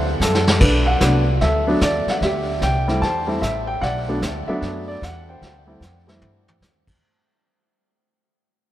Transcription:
Already playing: upright bass D2, grand piano A4 C5 F#5
0.20 upright bass F#2, grand piano A4, snare, hi-hat pedal
0.35 snare
0.47 snare
0.60 upright bass B1, grand piano D4 B4, brush sweep, kick, snare, crash
0.86 grand piano F#5
1.00 upright bass C2, grand piano F#3 A3 B3 D4, kick, snare, hi-hat pedal
1.41 upright bass D2, grand piano A4 E5, brush sweep, kick, snare
1.67 grand piano F#3 A3 B3 D4
1.81 upright bass D#2, grand piano D5, kick, snare, hi-hat pedal
2.06 grand piano F#5, muted upright bass stroke, snare
2.21 upright bass D2, grand piano G4 E5, brush sweep, kick, snare
2.61 upright bass C2, grand piano G5, kick, snare, hi-hat pedal
2.88 grand piano G3 A3 C4 E4, snare
3.01 upright bass E2, grand piano C5 A5, brush sweep, kick, snare
3.27 grand piano G3 A3 C4 E4
3.42 upright bass A1, grand piano E5, kick, snare, hi-hat pedal
3.67 grand piano G5
3.81 upright bass B1, grand piano D5 F#5, brush sweep, kick, snare
4.08 grand piano F#3 A3 B3 D4
4.22 upright bass D2, kick, snare, hi-hat pedal
4.47 grand piano F#3 A3 B3 D4 E5, muted upright bass stroke
4.62 upright bass F#2, brush sweep, kick, snare
4.88 grand piano D5
5.02 upright bass E2, grand piano F#5, kick, snare, hi-hat pedal
5.29 grand piano C5 G5
5.41 upright bass D2, brush sweep, kick, snare
5.67 grand piano G3 A3 C4 E4
5.81 upright bass F2, snare, hi-hat pedal
6.07 grand piano G3 A3 C4 E4, snare
6.21 upright bass G2, floor tom
6.48 floor tom
6.61 upright bass D#2, snare, hi-hat pedal
6.87 kick, crash

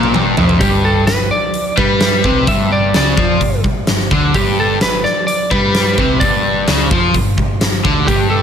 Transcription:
Already playing: picked electric bass A#1, overdriven electric guitar A#2
0.03 high tom
0.14 picked electric bass G1, overdriven electric guitar G2, mid tom
0.37 picked electric bass F1, overdriven electric guitar F2, floor tom
0.49 floor tom
0.60 picked electric bass G1, overdriven electric guitar G2, lead electric guitar G4, kick, open hi-hat
0.85 lead electric guitar A4
1.07 picked electric bass G1, overdriven electric guitar G2, lead electric guitar B4, snare, open hi-hat
1.31 lead electric guitar D5
1.54 open hi-hat
1.77 picked electric bass G2, overdriven electric guitar G3, lead electric guitar B4, kick
2.01 snare, open hi-hat
2.24 picked electric bass C2, overdriven electric guitar C3, kick
2.47 picked electric bass G1, overdriven electric guitar G2, lead electric guitar E5, kick, open hi-hat
2.72 lead electric guitar D5
2.94 picked electric bass C#2, overdriven electric guitar C#3, lead electric guitar D5, snare, open hi-hat
3.17 picked electric bass F2, overdriven electric guitar F3, kick
3.41 picked electric bass G1, overdriven electric guitar G2, kick, open hi-hat
3.64 picked electric bass G1, overdriven electric guitar G2, kick
3.87 picked electric bass G1, overdriven electric guitar G2, snare, open hi-hat
3.99 snare
4.11 picked electric bass D2, overdriven electric guitar D3, kick
4.34 picked electric bass G1, overdriven electric guitar G2, lead electric guitar G4, kick, open hi-hat
4.60 lead electric guitar A4
4.81 picked electric bass G1, overdriven electric guitar G2, lead electric guitar B4, snare, open hi-hat
5.04 lead electric guitar D5, snare
5.27 lead electric guitar D5, open hi-hat
5.51 picked electric bass G2, overdriven electric guitar G3, lead electric guitar B4, kick
5.75 snare, open hi-hat
5.98 picked electric bass C2, overdriven electric guitar C3, kick
6.20 picked electric bass G1, overdriven electric guitar G2, lead electric guitar D5, kick, open hi-hat
6.68 picked electric bass C#2, overdriven electric guitar C#3, snare, open hi-hat
6.91 picked electric bass F2, overdriven electric guitar F3, kick
7.14 picked electric bass G1, overdriven electric guitar G2, kick, open hi-hat
7.38 picked electric bass G1, overdriven electric guitar G2, kick
7.61 picked electric bass G1, overdriven electric guitar G2, snare, open hi-hat
7.73 snare
7.85 picked electric bass D2, overdriven electric guitar D3, kick
8.07 picked electric bass G1, overdriven electric guitar G2, lead electric guitar G4, kick, open hi-hat
8.30 lead electric guitar A4

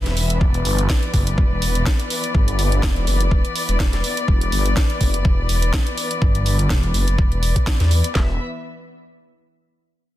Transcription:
Already playing: string section E3 B3 B4 E5
0.06 detuned saw bass E1, snare, closed hi-hat
0.17 open hi-hat
0.30 closed hi-hat
0.41 detuned saw bass E1, string section D5, kick
0.54 closed hi-hat
0.65 detuned saw bass G1, open hi-hat
0.78 closed hi-hat
0.89 kick, snare
1.03 closed hi-hat
1.14 detuned saw bass F#1, kick, open hi-hat
1.27 closed hi-hat
1.38 detuned saw bass E1, kick
1.62 detuned saw bass E1, open hi-hat
1.75 closed hi-hat
1.86 kick, snare
2.00 closed hi-hat
2.10 open hi-hat
2.24 closed hi-hat
2.35 detuned saw bass G1, kick
2.48 closed hi-hat
2.59 open hi-hat
2.72 closed hi-hat
2.83 detuned saw bass E1, kick, snare
2.96 closed hi-hat
3.07 detuned saw bass F#1, open hi-hat
3.20 closed hi-hat
3.31 detuned saw bass E1, kick
3.45 closed hi-hat
3.56 open hi-hat
3.69 detuned saw bass E1, closed hi-hat
3.80 kick, snare
3.93 snare, closed hi-hat
4.04 open hi-hat
4.17 closed hi-hat
4.28 detuned saw bass E1, kick
4.41 closed hi-hat
4.52 detuned saw bass G1, open hi-hat
4.66 closed hi-hat
4.77 kick, snare
4.90 closed hi-hat
5.01 detuned saw bass F#1, kick, open hi-hat
5.14 closed hi-hat
5.25 detuned saw bass E1, kick
5.49 detuned saw bass E1, open hi-hat
5.62 closed hi-hat
5.73 kick, snare
5.87 closed hi-hat
5.98 open hi-hat
6.11 closed hi-hat
6.22 detuned saw bass G1, kick
6.35 closed hi-hat
6.46 open hi-hat
6.59 closed hi-hat
6.70 detuned saw bass E1, kick, snare
6.83 closed hi-hat
6.94 detuned saw bass F#1, open hi-hat
7.08 closed hi-hat
7.18 detuned saw bass E1, kick
7.32 detuned saw bass E1, closed hi-hat
7.43 open hi-hat
7.56 kick, closed hi-hat
7.67 kick, snare
7.80 detuned saw bass E2, snare, closed hi-hat
7.91 open hi-hat
8.04 closed hi-hat
8.15 detuned saw bass E1, string section E3 B3 B4 E5, kick, snare

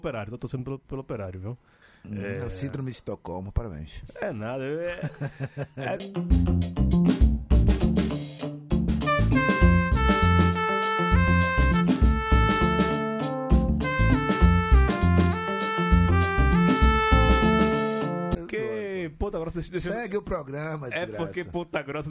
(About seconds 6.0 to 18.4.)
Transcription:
Already playing: clean electric guitar G3
6.00 closed hi-hat
6.16 clean electric guitar F3
6.30 fingered electric bass F2, kick, snare, closed hi-hat
6.47 fingered electric bass F2, clean electric guitar F3
6.62 closed hi-hat
6.77 fingered electric bass C2, clean electric guitar D3
6.91 fingered electric bass F3, closed hi-hat
7.06 clean electric guitar C3, snare, closed hi-hat
7.21 fingered electric bass D2, kick, closed hi-hat
7.51 fingered electric bass A1, clean electric guitar D3, kick, snare, closed hi-hat
7.67 kick, snare, closed hi-hat
7.80 fingered electric bass D2, clean electric guitar F3, closed hi-hat
7.96 snare, closed hi-hat
8.09 clean electric guitar D3, open hi-hat
8.39 clean electric guitar D3, closed hi-hat
8.70 fingered electric bass D2, clean electric guitar F3, closed hi-hat
8.88 fingered electric bass D2, snare
9.01 clean electric guitar D3, closed hi-hat
9.07 trumpet D5
9.18 fingered electric bass A1, snare, closed hi-hat
9.31 clean electric guitar C3, fingered electric bass D3, closed hi-hat
9.35 trumpet C5
9.49 snare
9.61 fingered electric bass F2, clean electric guitar F3, kick, closed hi-hat
9.92 fingered electric bass C2, kick, snare, closed hi-hat
9.97 trumpet A4
10.08 clean electric guitar G3, snare, closed hi-hat
10.22 fingered electric bass F2, closed hi-hat
10.38 clean electric guitar F3, snare, closed hi-hat
10.52 trumpet A4, closed hi-hat
10.69 clean electric guitar G3
10.82 closed hi-hat
10.99 clean electric guitar F3
11.11 fingered electric bass F2, kick, closed hi-hat
11.16 trumpet C5
11.27 fingered electric bass F2, clean electric guitar F3
11.41 closed hi-hat
11.57 fingered electric bass C2, clean electric guitar D3, snare
11.71 fingered electric bass F3, trumpet A4, closed hi-hat
11.88 clean electric guitar C3, trumpet A4, snare, closed hi-hat
12.02 fingered electric bass D2, kick, snare, closed hi-hat
12.32 fingered electric bass A1, clean electric guitar D3, kick, snare, closed hi-hat
12.48 snare, closed hi-hat
12.61 fingered electric bass D2, clean electric guitar F3, bass trombone A3, closed hi-hat
12.78 snare, closed hi-hat
12.91 clean electric guitar D3, closed hi-hat
13.20 clean electric guitar D3, bass trombone C4, closed hi-hat
13.50 fingered electric bass D2, clean electric guitar F3, kick, snare, closed hi-hat
13.68 fingered electric bass D2
13.81 clean electric guitar D3, trumpet C5, closed hi-hat
13.99 fingered electric bass A1, closed hi-hat
14.10 clean electric guitar C3, fingered electric bass D3, closed hi-hat
14.14 trumpet A4
14.29 snare
14.41 fingered electric bass F2, clean electric guitar F3, kick, closed hi-hat
14.71 fingered electric bass C2, trumpet G4, kick, snare, closed hi-hat
14.88 clean electric guitar G3, trumpet F4, snare, closed hi-hat
15.01 fingered electric bass F2, closed hi-hat
15.17 clean electric guitar F3, snare, closed hi-hat
15.31 trumpet A4, closed hi-hat
15.48 clean electric guitar G3
15.60 snare, closed hi-hat
15.78 clean electric guitar F3
15.91 fingered electric bass F2, kick, closed hi-hat
16.09 fingered electric bass F2, clean electric guitar F3, trumpet G4
16.21 closed hi-hat
16.38 fingered electric bass C2, clean electric guitar D3
16.52 fingered electric bass F3, trumpet A4, closed hi-hat
16.68 clean electric guitar C3, snare, closed hi-hat
16.81 fingered electric bass D2, kick, snare, closed hi-hat
17.11 fingered electric bass A1, clean electric guitar D3, bass trombone C4, kick, closed hi-hat
17.28 kick, snare, closed hi-hat
17.42 fingered electric bass D2, clean electric guitar F3, bass trombone A3, closed hi-hat
17.58 snare, closed hi-hat
17.72 clean electric guitar D3, open hi-hat
18.01 clean electric guitar D3, bass trombone F3, closed hi-hat
18.31 closed hi-hat

